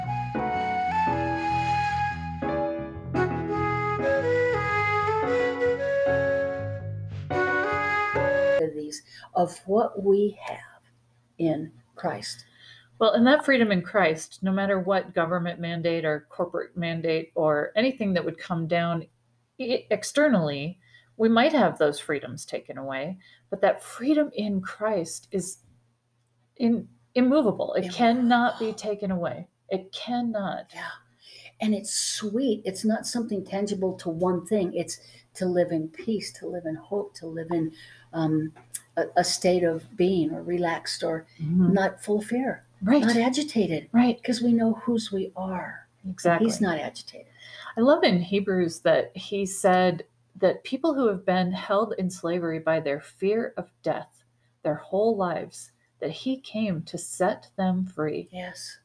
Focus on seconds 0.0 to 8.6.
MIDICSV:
0, 0, Header, 1, 4, 480
1, 0, Start_track
1, 0, Tempo, 519931
1, 989, Time_signature, 4, 2, 24, 8
1, 7932, End_track
2, 0, Start_track
2, 0, Title_t, "Flute"
2, 0, Program_c, 0, 73
2, 69, Note_on_c, 0, 80, 85
2, 362, Note_on_c, 0, 78, 95
2, 376, Note_off_c, 0, 80, 0
2, 845, Note_on_c, 0, 81, 93
2, 859, Note_off_c, 0, 78, 0
2, 1045, Note_on_c, 0, 80, 109
2, 1058, Note_off_c, 0, 81, 0
2, 2457, Note_off_c, 0, 80, 0
2, 2915, Note_on_c, 0, 66, 91
2, 2981, Note_off_c, 0, 66, 0
2, 3217, Note_on_c, 0, 68, 95
2, 3657, Note_off_c, 0, 68, 0
2, 3712, Note_on_c, 0, 73, 97
2, 3871, Note_off_c, 0, 73, 0
2, 3898, Note_on_c, 0, 71, 100
2, 4190, Note_on_c, 0, 68, 98
2, 4203, Note_off_c, 0, 71, 0
2, 4685, Note_on_c, 0, 69, 84
2, 4699, Note_off_c, 0, 68, 0
2, 4849, Note_off_c, 0, 69, 0
2, 4854, Note_on_c, 0, 71, 99
2, 5117, Note_off_c, 0, 71, 0
2, 5166, Note_on_c, 0, 71, 93
2, 5318, Note_off_c, 0, 71, 0
2, 5334, Note_on_c, 0, 73, 95
2, 6244, Note_off_c, 0, 73, 0
2, 6767, Note_on_c, 0, 66, 92
2, 7051, Note_on_c, 0, 68, 108
2, 7065, Note_off_c, 0, 66, 0
2, 7533, Note_on_c, 0, 73, 110
2, 7547, Note_off_c, 0, 68, 0
2, 7932, Note_off_c, 0, 73, 0
2, 7932, End_track
3, 0, Start_track
3, 0, Title_t, "Grand piano"
3, 0, Program_c, 1, 0
3, 318, Note_on_c, 1, 57, 64
3, 320, Note_on_c, 1, 66, 65
3, 321, Note_on_c, 1, 63, 67
3, 321, Note_on_c, 1, 71, 77
3, 673, Note_off_c, 1, 57, 0
3, 674, Note_off_c, 1, 66, 0
3, 674, Note_off_c, 1, 71, 0
3, 675, Note_off_c, 1, 63, 0
3, 983, Note_on_c, 1, 59, 70
3, 987, Note_on_c, 1, 68, 65
3, 987, Note_on_c, 1, 74, 69
3, 990, Note_on_c, 1, 52, 55
3, 991, Note_on_c, 1, 64, 62
3, 1492, Note_off_c, 1, 59, 0
3, 1494, Note_off_c, 1, 68, 0
3, 1494, Note_off_c, 1, 74, 0
3, 1496, Note_off_c, 1, 64, 0
3, 1728, Note_off_c, 1, 52, 0
3, 2233, Note_on_c, 1, 59, 72
3, 2235, Note_on_c, 1, 73, 71
3, 2237, Note_on_c, 1, 64, 69
3, 2238, Note_on_c, 1, 68, 72
3, 2284, Note_off_c, 1, 73, 0
3, 2296, Note_on_c, 1, 74, 94
3, 2591, Note_off_c, 1, 59, 0
3, 2593, Note_off_c, 1, 64, 0
3, 2593, Note_off_c, 1, 68, 0
3, 2622, Note_off_c, 1, 74, 0
3, 2899, Note_on_c, 1, 52, 60
3, 2900, Note_on_c, 1, 59, 68
3, 2903, Note_on_c, 1, 68, 67
3, 2904, Note_on_c, 1, 64, 65
3, 2904, Note_on_c, 1, 76, 66
3, 2981, Note_off_c, 1, 59, 0
3, 2983, Note_off_c, 1, 68, 0
3, 2984, Note_off_c, 1, 64, 0
3, 2984, Note_off_c, 1, 76, 0
3, 3050, Note_on_c, 1, 64, 63
3, 3052, Note_on_c, 1, 59, 70
3, 3052, Note_on_c, 1, 68, 59
3, 3056, Note_on_c, 1, 76, 69
3, 3350, Note_off_c, 1, 64, 0
3, 3351, Note_off_c, 1, 59, 0
3, 3351, Note_off_c, 1, 68, 0
3, 3353, Note_off_c, 1, 76, 0
3, 3643, Note_off_c, 1, 52, 0
3, 3681, Note_on_c, 1, 59, 63
3, 3682, Note_on_c, 1, 64, 59
3, 3684, Note_on_c, 1, 68, 64
3, 3686, Note_on_c, 1, 75, 59
3, 3729, Note_off_c, 1, 75, 0
3, 3744, Note_on_c, 1, 76, 72
3, 4179, Note_off_c, 1, 59, 0
3, 4179, Note_off_c, 1, 64, 0
3, 4180, Note_off_c, 1, 68, 0
3, 4211, Note_off_c, 1, 76, 0
3, 4822, Note_on_c, 1, 61, 69
3, 4824, Note_on_c, 1, 69, 59
3, 4825, Note_on_c, 1, 66, 64
3, 4825, Note_on_c, 1, 78, 77
3, 4902, Note_off_c, 1, 61, 0
3, 4903, Note_off_c, 1, 69, 0
3, 4904, Note_off_c, 1, 66, 0
3, 4904, Note_off_c, 1, 78, 0
3, 4976, Note_on_c, 1, 66, 62
3, 4980, Note_on_c, 1, 61, 76
3, 4982, Note_on_c, 1, 69, 65
3, 4982, Note_on_c, 1, 78, 78
3, 5272, Note_off_c, 1, 66, 0
3, 5275, Note_off_c, 1, 61, 0
3, 5275, Note_off_c, 1, 78, 0
3, 5276, Note_off_c, 1, 69, 0
3, 5595, Note_on_c, 1, 66, 61
3, 5595, Note_on_c, 1, 78, 76
3, 5598, Note_on_c, 1, 61, 74
3, 5599, Note_on_c, 1, 69, 61
3, 6096, Note_off_c, 1, 66, 0
3, 6096, Note_off_c, 1, 78, 0
3, 6097, Note_off_c, 1, 61, 0
3, 6098, Note_off_c, 1, 69, 0
3, 6741, Note_on_c, 1, 66, 68
3, 6742, Note_on_c, 1, 71, 69
3, 6744, Note_on_c, 1, 62, 70
3, 6745, Note_on_c, 1, 78, 85
3, 6821, Note_off_c, 1, 66, 0
3, 6822, Note_off_c, 1, 71, 0
3, 6823, Note_off_c, 1, 62, 0
3, 6823, Note_off_c, 1, 78, 0
3, 6893, Note_on_c, 1, 71, 70
3, 6896, Note_on_c, 1, 78, 81
3, 6897, Note_on_c, 1, 62, 75
3, 6897, Note_on_c, 1, 66, 67
3, 7190, Note_off_c, 1, 71, 0
3, 7192, Note_off_c, 1, 62, 0
3, 7192, Note_off_c, 1, 66, 0
3, 7192, Note_off_c, 1, 78, 0
3, 7525, Note_on_c, 1, 62, 76
3, 7528, Note_on_c, 1, 81, 71
3, 7529, Note_on_c, 1, 71, 65
3, 7531, Note_on_c, 1, 66, 61
3, 7932, Note_off_c, 1, 62, 0
3, 7932, Note_off_c, 1, 66, 0
3, 7932, Note_off_c, 1, 71, 0
3, 7932, Note_off_c, 1, 81, 0
3, 7932, End_track
4, 0, Start_track
4, 0, Title_t, "Picked electric bass"
4, 0, Program_c, 2, 34
4, 28, Note_on_c, 2, 35, 91
4, 251, Note_off_c, 2, 35, 0
4, 333, Note_on_c, 2, 37, 86
4, 468, Note_off_c, 2, 37, 0
4, 501, Note_on_c, 2, 42, 86
4, 727, Note_off_c, 2, 42, 0
4, 810, Note_on_c, 2, 41, 83
4, 986, Note_on_c, 2, 28, 98
4, 999, Note_off_c, 2, 41, 0
4, 1209, Note_off_c, 2, 28, 0
4, 1379, Note_on_c, 2, 28, 98
4, 1670, Note_off_c, 2, 28, 0
4, 1760, Note_on_c, 2, 28, 86
4, 1900, Note_off_c, 2, 28, 0
4, 1949, Note_on_c, 2, 40, 96
4, 2171, Note_off_c, 2, 40, 0
4, 2240, Note_on_c, 2, 38, 85
4, 2381, Note_off_c, 2, 38, 0
4, 2572, Note_on_c, 2, 37, 75
4, 2685, Note_off_c, 2, 37, 0
4, 2719, Note_on_c, 2, 30, 86
4, 2791, Note_off_c, 2, 30, 0
4, 2806, Note_on_c, 2, 29, 81
4, 2879, Note_off_c, 2, 29, 0
4, 2904, Note_on_c, 2, 28, 117
4, 3128, Note_off_c, 2, 28, 0
4, 3286, Note_on_c, 2, 28, 95
4, 3359, Note_off_c, 2, 28, 0
4, 3369, Note_on_c, 2, 28, 83
4, 3669, Note_off_c, 2, 28, 0
4, 3765, Note_on_c, 2, 30, 89
4, 3839, Note_off_c, 2, 30, 0
4, 3855, Note_on_c, 2, 32, 97
4, 4083, Note_off_c, 2, 32, 0
4, 4160, Note_on_c, 2, 28, 89
4, 4300, Note_off_c, 2, 28, 0
4, 4343, Note_on_c, 2, 32, 91
4, 4568, Note_off_c, 2, 32, 0
4, 4638, Note_on_c, 2, 31, 94
4, 4779, Note_off_c, 2, 31, 0
4, 4818, Note_on_c, 2, 30, 107
4, 5044, Note_off_c, 2, 30, 0
4, 5221, Note_on_c, 2, 30, 100
4, 5511, Note_off_c, 2, 30, 0
4, 5608, Note_on_c, 2, 28, 85
4, 5745, Note_off_c, 2, 28, 0
4, 5785, Note_on_c, 2, 30, 97
4, 6008, Note_off_c, 2, 30, 0
4, 6085, Note_on_c, 2, 32, 88
4, 6223, Note_off_c, 2, 32, 0
4, 6275, Note_on_c, 2, 32, 91
4, 6495, Note_off_c, 2, 32, 0
4, 6568, Note_on_c, 2, 31, 86
4, 6705, Note_off_c, 2, 31, 0
4, 6744, Note_on_c, 2, 30, 103
4, 6968, Note_off_c, 2, 30, 0
4, 7130, Note_on_c, 2, 30, 104
4, 7312, Note_off_c, 2, 30, 0
4, 7510, Note_on_c, 2, 28, 91
4, 7584, Note_off_c, 2, 28, 0
4, 7600, Note_on_c, 2, 30, 82
4, 7675, Note_off_c, 2, 30, 0
4, 7700, Note_on_c, 2, 30, 101
4, 7925, Note_off_c, 2, 30, 0
4, 7932, End_track
0, 0, End_of_file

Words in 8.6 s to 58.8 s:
of these of what we have in Christ. Well, and that freedom in Christ, no matter what government mandate or corporate mandate or anything that would come down externally, we might have those freedoms taken away. But that freedom in Christ is in, immovable. It cannot be taken away. It cannot. Yeah. And it's sweet. It's not something tangible to one thing. It's to live in peace, to live in hope, to live in um, a, a state of being or relaxed or Mhm. not full of fear, Right. not agitated, right. because we know whose we are. Exactly. He's not agitated. I love in Hebrews that he said that people who have been held in slavery by their fear of death their whole lives, that he came to set them free Yes.